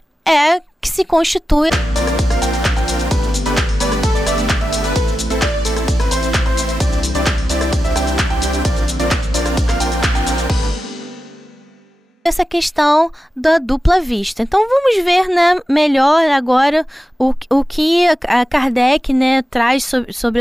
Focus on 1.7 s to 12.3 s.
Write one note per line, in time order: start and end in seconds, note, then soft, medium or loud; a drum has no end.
1.70 1.93 A#1 loud
1.70 3.08 D3 medium
1.70 3.09 A#3 medium
1.70 3.07 C4 medium
1.70 kick loud
1.70 clap loud
1.70 closed hi-hat medium
1.70 ride medium
1.70 shaker soft
1.96 2.28 A#1 loud
1.96 2.28 C4 medium
1.96 2.28 D4 medium
1.96 2.28 F4 medium
1.96 2.28 A#4 medium
1.96 2.28 D5 medium
1.96 open hi-hat loud
1.96 shaker medium
2.07 cross-stick medium
2.07 closed hi-hat medium
2.07 shaker soft
2.19 kick loud
2.19 closed hi-hat medium
2.19 ride medium
2.19 shaker soft
2.30 2.40 A#1 loud
2.30 2.40 C4 loud
2.30 2.40 D4 medium
2.30 2.40 F4 medium
2.30 2.40 A#4 medium
2.30 2.40 F5 loud
2.30 cross-stick medium
2.30 open hi-hat medium
2.30 shaker soft
2.42 2.74 A#1 loud
2.42 2.74 C4 medium
2.42 2.74 D4 medium
2.42 2.74 F4 medium
2.42 2.74 A#4 medium
2.42 2.74 G5 loud
2.42 open hi-hat loud
2.42 shaker medium
2.53 closed hi-hat soft
2.53 shaker soft
2.65 kick loud
2.65 clap loud
2.65 closed hi-hat medium
2.65 ride medium
2.65 shaker soft
2.76 3.09 A#1 loud
2.76 3.08 C4 medium
2.76 3.08 D4 medium
2.76 3.08 F4 medium
2.76 3.08 A#4 medium
2.76 3.08 G5 loud
2.76 3.08 G5 medium
2.76 closed hi-hat soft
2.76 shaker soft
2.88 open hi-hat loud
2.88 shaker medium
2.99 closed hi-hat medium
2.99 shaker soft
3.11 3.43 G1 loud
3.11 4.94 G3 medium
3.11 3.29 A3 loud
3.11 6.77 A3 medium
3.11 3.29 B3 medium
3.11 4.94 B3 medium
3.11 3.29 D4 medium
3.11 3.29 G4 medium
3.11 3.29 B4 loud
3.11 kick loud
3.11 closed hi-hat medium
3.11 ride medium
3.11 shaker soft
3.23 shaker soft
3.34 open hi-hat loud
3.34 shaker medium
3.46 3.78 G1 loud
3.46 3.64 A3 loud
3.46 3.64 B3 medium
3.46 3.64 D4 medium
3.46 3.64 G4 medium
3.46 3.64 B4 loud
3.46 closed hi-hat medium
3.46 shaker soft
3.57 kick loud
3.57 clap loud
3.57 closed hi-hat medium
3.57 ride medium
3.57 shaker soft
3.69 open hi-hat medium
3.80 4.13 G1 loud
3.80 4.12 A3 medium
3.80 4.12 B3 medium
3.80 4.12 D4 medium
3.80 4.12 G4 medium
3.80 4.12 B4 medium
3.80 3.94 D5 medium
3.80 open hi-hat loud
3.80 shaker medium
3.92 cross-stick medium
3.92 closed hi-hat medium
3.92 shaker soft
4.03 4.17 A4 medium
4.03 kick loud
4.03 closed hi-hat medium
4.03 ride medium
4.03 shaker soft
4.15 4.24 G1 loud
4.15 4.24 A3 medium
4.15 4.24 B3 medium
4.15 4.24 D4 medium
4.15 4.24 G4 medium
4.15 4.24 D5 loud
4.15 shaker soft
4.26 4.59 G1 loud
4.26 4.58 A3 medium
4.26 4.58 B3 medium
4.26 4.58 D4 medium
4.26 4.58 G4 medium
4.26 4.40 D5 loud
4.26 4.58 E5 loud
4.26 cross-stick medium
4.26 open hi-hat loud
4.26 shaker medium
4.38 closed hi-hat medium
4.38 shaker soft
4.49 kick loud
4.49 clap loud
4.49 closed hi-hat medium
4.49 ride medium
4.49 shaker soft
4.61 4.94 G1 loud
4.61 4.93 A3 medium
4.61 4.93 B3 medium
4.61 4.93 D4 medium
4.61 4.93 G4 medium
4.61 4.93 E5 loud
4.61 4.93 E5 medium
4.61 closed hi-hat soft
4.73 open hi-hat loud
4.73 shaker medium
4.84 4.98 B4 loud
4.84 closed hi-hat medium
4.84 shaker soft
4.96 5.28 A1 loud
4.96 8.61 E3 medium
4.96 10.46 C4 medium
4.96 5.14 C4 loud
4.96 5.14 E4 medium
4.96 5.14 A4 loud
4.96 kick loud
4.96 closed hi-hat medium
4.96 ride medium
4.96 shaker soft
5.08 shaker soft
5.19 open hi-hat loud
5.19 shaker medium
5.30 5.63 A1 loud
5.30 5.48 C4 loud
5.30 5.48 E4 medium
5.30 5.48 A4 loud
5.30 closed hi-hat medium
5.30 shaker soft
5.42 5.49 D5 medium
5.42 kick loud
5.42 clap loud
5.42 closed hi-hat medium
5.42 ride medium
5.42 shaker soft
5.53 5.61 D5 medium
5.65 5.97 A1 loud
5.65 5.97 C4 medium
5.65 5.97 E4 medium
5.65 5.97 A4 medium
5.65 open hi-hat loud
5.65 shaker medium
5.77 cross-stick medium
5.77 closed hi-hat medium
5.77 shaker soft
5.88 kick loud
5.88 closed hi-hat medium
5.88 ride medium
5.88 shaker soft
6.00 6.09 A1 loud
6.00 6.09 C4 loud
6.00 6.09 E4 medium
6.00 6.09 B4 loud
6.00 cross-stick medium
6.00 open hi-hat medium
6.00 shaker soft
6.11 6.43 A1 loud
6.11 6.43 C4 medium
6.11 6.43 E4 medium
6.11 6.43 C5 loud
6.11 open hi-hat loud
6.11 shaker medium
6.23 closed hi-hat medium
6.23 shaker soft
6.34 kick loud
6.34 clap loud
6.34 closed hi-hat medium
6.34 ride medium
6.34 shaker soft
6.46 6.78 A1 loud
6.46 6.78 C4 medium
6.46 6.78 E4 medium
6.46 6.78 C5 loud
6.46 closed hi-hat soft
6.57 open hi-hat loud
6.57 shaker medium
6.69 closed hi-hat medium
6.69 shaker soft
6.80 7.13 C2 loud
6.80 10.46 D3 medium
6.80 6.98 C4 loud
6.80 6.99 D4 medium
6.80 6.99 E4 medium
6.80 6.99 G4 medium
6.80 6.99 D5 loud
6.80 kick loud
6.80 closed hi-hat medium
6.80 ride medium
6.80 shaker soft
6.93 shaker soft
7.03 open hi-hat loud
7.03 shaker medium
7.15 7.47 C2 loud
7.15 7.33 C4 loud
7.15 7.33 D4 medium
7.15 7.33 E4 medium
7.15 7.33 G4 medium
7.15 7.33 D5 loud
7.15 closed hi-hat medium
7.15 shaker soft
7.26 kick loud
7.26 clap loud
7.26 closed hi-hat medium
7.26 ride medium
7.26 shaker soft
7.38 open hi-hat medium
7.49 7.82 C2 loud
7.49 7.82 C4 medium
7.49 7.82 D4 medium
7.49 7.82 E4 medium
7.49 7.82 G4 medium
7.49 7.82 D5 medium
7.49 open hi-hat loud
7.49 shaker medium
7.61 cross-stick medium
7.61 closed hi-hat medium
7.61 shaker soft
7.73 kick loud
7.73 closed hi-hat medium
7.73 ride medium
7.73 shaker soft
7.84 7.93 C2 loud
7.84 7.94 C4 medium
7.84 7.94 D4 medium
7.84 7.94 E4 medium
7.84 7.94 G4 medium
7.84 7.93 E5 loud
7.84 7.94 E5 loud
7.84 shaker soft
7.96 8.28 C2 loud
7.96 8.28 C4 medium
7.96 8.28 D4 medium
7.96 8.28 E4 medium
7.96 8.28 G4 medium
7.96 8.28 G5 loud
7.96 cross-stick medium
7.96 open hi-hat loud
7.96 shaker medium
8.07 closed hi-hat medium
8.07 shaker soft
8.19 kick loud
8.19 clap loud
8.19 closed hi-hat medium
8.19 ride medium
8.19 shaker soft
8.30 8.63 C2 loud
8.30 8.62 C4 medium
8.30 8.62 D4 medium
8.30 8.62 E4 medium
8.30 8.62 G4 medium
8.30 8.62 G5 loud
8.30 closed hi-hat soft
8.42 open hi-hat loud
8.42 shaker medium
8.53 closed hi-hat medium
8.53 shaker soft
8.65 8.97 A#1 loud
8.65 10.48 A#3 medium
8.65 8.83 C4 loud
8.65 8.83 D4 medium
8.65 8.83 F4 medium
8.65 8.83 A#4 medium
8.65 8.83 D5 loud
8.65 kick loud
8.65 closed hi-hat medium
8.65 ride medium
8.65 shaker soft
8.76 closed hi-hat soft
8.76 shaker soft
8.88 open hi-hat loud
8.88 shaker medium
9.00 9.32 A#1 loud
9.00 9.18 C4 loud
9.00 9.18 D4 medium
9.00 9.18 F4 medium
9.00 9.18 A#4 medium
9.00 9.18 D5 loud
9.00 closed hi-hat medium
9.00 shaker soft
9.11 kick loud
9.11 clap loud
9.11 closed hi-hat medium
9.11 ride medium
9.11 shaker soft
9.23 closed hi-hat soft
9.23 shaker soft
9.34 9.67 A#1 loud
9.34 9.66 C4 medium
9.34 9.66 D4 medium
9.34 9.66 F4 medium
9.34 9.66 A#4 medium
9.34 9.66 D5 medium
9.34 open hi-hat loud
9.34 shaker medium
9.46 cross-stick medium
9.46 closed hi-hat medium
9.46 shaker soft
9.57 kick loud
9.57 closed hi-hat medium
9.57 ride medium
9.57 shaker soft
9.69 9.78 A#1 loud
9.69 9.78 C4 loud
9.69 9.78 D4 medium
9.69 9.78 F4 medium
9.69 9.78 A#4 medium
9.69 9.78 F5 loud
9.69 cross-stick medium
9.69 clap soft
9.69 open hi-hat medium
9.69 shaker soft
9.80 10.13 A#1 loud
9.80 10.12 C4 medium
9.80 10.12 D4 medium
9.80 10.12 F4 medium
9.80 10.12 A#4 medium
9.80 10.12 G5 loud
9.80 open hi-hat loud
9.80 shaker medium
9.92 closed hi-hat medium
9.92 shaker soft
10.03 kick loud
10.03 clap loud
10.03 closed hi-hat medium
10.03 ride medium
10.03 shaker soft
10.15 10.47 A#1 loud
10.15 10.47 C4 medium
10.15 10.47 D4 medium
10.15 10.47 F4 medium
10.15 10.47 A#4 medium
10.15 10.47 G5 loud
10.15 closed hi-hat soft
10.15 shaker soft
10.26 open hi-hat loud
10.26 shaker medium
10.38 closed hi-hat medium
10.38 shaker soft
10.50 10.71 G1 loud
10.50 10.71 G3 medium
10.50 10.71 A3 medium
10.50 10.67 A3 medium
10.50 10.67 B3 medium
10.50 10.71 B3 medium
10.50 10.67 D4 medium
10.50 10.67 G4 medium
10.50 10.67 B4 loud
10.50 10.67 B4 medium
10.50 kick loud
10.50 crash medium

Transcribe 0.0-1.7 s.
é que se constitui